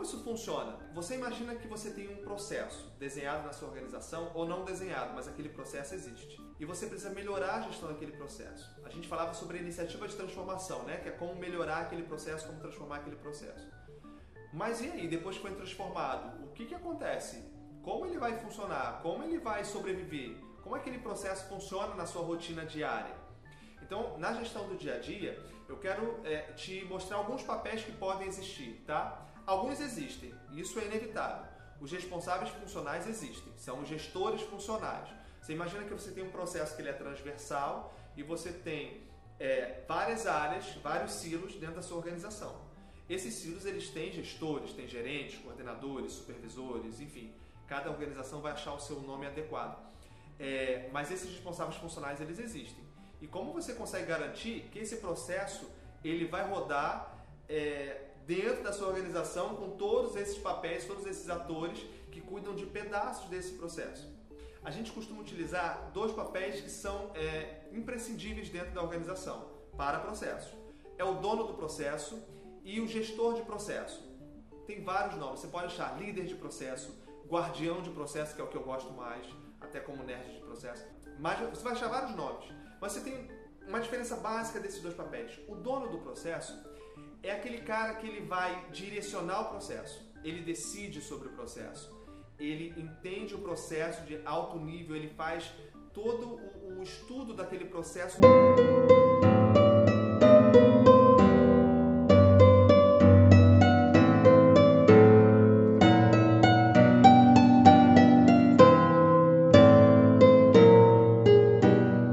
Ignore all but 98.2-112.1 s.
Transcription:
98.22 C3 E3 B3 C5
98.57 B4
98.89 C5
99.22 A2 F#3 C4
99.55 D5
99.87 E5
100.21 B2 A3 C4 D#5
100.54 B4
100.86 C5
101.18 E2 G3 B3 G4
102.09 G2 G3 B3 D5
102.40 C5
102.69 D5
103.00 G2 E3 B3
103.31 E5
103.61 F#5
103.94 A2 E3 C4 E5
104.25 C5
104.56 D5
104.88 A2 F#3 C4 A4
105.81 A#2 F#3 E4 F#5
106.13 E5
106.43 F#5
106.75 B2 F#3 D4
107.04 G5
107.36 A5
107.65 B2 F3 D4 G5
107.96 E5
108.28 F5
108.58 C3 E3 C4 C5
109.53 A2 E3 C4 D5
110.21 C5
110.54 A#2 F#3 E4 A#4
111.26 G#4
111.62 B2 G3 E4 G4

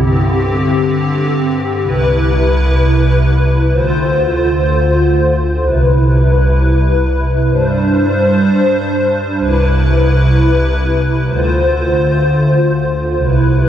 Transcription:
Already playing: G2 D3 C4 G4
1.83 C2 C3 E4 B4
3.72 D2 D3 F4 C5
5.61 C2 C3 E4 B4
7.50 G2 G3 D4 C5
9.39 C2 C3 E4 B4
11.28 D2 D3 F4 C5
13.17 C2 C3 E4 B4

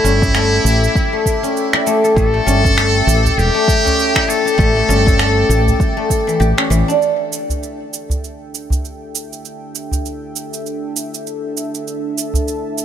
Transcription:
Already playing: A3 E4 A4 E5 G5 D6
0.04 G1 C#4, cabasa
0.22 C#4, kick, udu, cabasa
0.35 A3, finger snap, cabasa
0.65 A1, cabasa
0.84 cabasa
0.95 kick, cabasa
1.13 A3
1.26 kick, cabasa
1.43 C#4, cabasa
1.57 cabasa
1.73 E4, finger snap
1.87 A3, cabasa
2.04 A4, cabasa
2.16 A1 A3 A4, kick, cabasa
2.34 A3
2.46 G1 C#4, cabasa
2.64 C#4, kick, udu, cabasa
2.76 A3, finger snap, cabasa
3.07 A1, cabasa
3.25 udu, cabasa
3.37 E1 G4, cabasa
3.54 A3
3.68 kick, cabasa
3.85 C#4, udu, cabasa
3.99 cabasa
4.15 E4, finger snap, kick
4.28 A3 A4, cabasa
4.45 A4, cabasa
4.58 A1 A3, kick, cabasa
4.76 A3
4.88 G1 C#4, cabasa
5.06 C#4, kick, udu, cabasa
5.18 A3, finger snap, cabasa
5.49 A1, cabasa
5.68 udu, cabasa
5.80 kick, cabasa
5.97 A3
6.10 kick, cabasa
6.27 E3, cabasa
6.40 A1 G4, cabasa
6.58 C#4, finger snap
6.70 A1 E3, cabasa
6.88 D4, cabasa
7.01 D4 A4 E5 G5, cabasa
7.32 cabasa
7.50 udu, cabasa
7.63 cabasa
7.93 cabasa
8.10 udu, cabasa
8.24 cabasa
8.55 cabasa
8.70 udu, cabasa
8.85 cabasa
9.15 cabasa
9.33 cabasa
9.45 cabasa
9.75 cabasa
9.92 udu, cabasa
10.06 cabasa
10.36 cabasa
10.53 cabasa
10.66 cabasa
10.96 cabasa
11.14 cabasa
11.27 cabasa
11.57 cabasa
11.75 cabasa
11.86 A5, cabasa
12.18 cabasa
12.34 udu, cabasa
12.48 cabasa
12.78 cabasa

